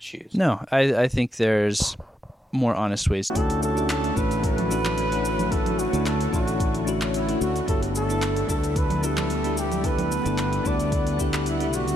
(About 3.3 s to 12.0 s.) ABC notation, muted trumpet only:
X:1
M:4/4
L:1/8
Q:"Swing 16ths" 1/4=111
K:D
V:1 name="Muted trumpet"
A A A B B4 | A F A F2 z E F | A A2 A B A2 G | B3 d2 z E F |]